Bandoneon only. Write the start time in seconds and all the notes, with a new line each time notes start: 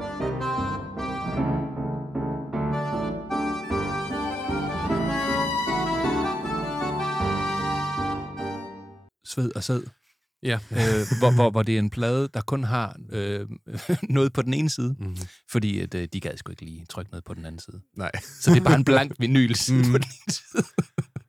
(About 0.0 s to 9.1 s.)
0.00 D4 D5
0.20 D#4 D#5
0.40 C4 C5
0.98 G4 G5
2.72 D4 D5
3.30 G4 G5
3.63 A5
3.70 G4 G5
4.10 D4 D5
4.30 C4 C5
4.35 C5 D5
4.40 C4
4.49 A#3 A#4
4.69 D4 D5
4.89 E4 E5
5.08 C#4 C#5
5.66 F#4 F#5
5.86 E4 E5
6.04 F#4 F#5
6.24 G4 G5
6.44 A4 A5
6.62 D4 D5
6.81 F#4 F#5
6.99 G4 G5
8.37 G5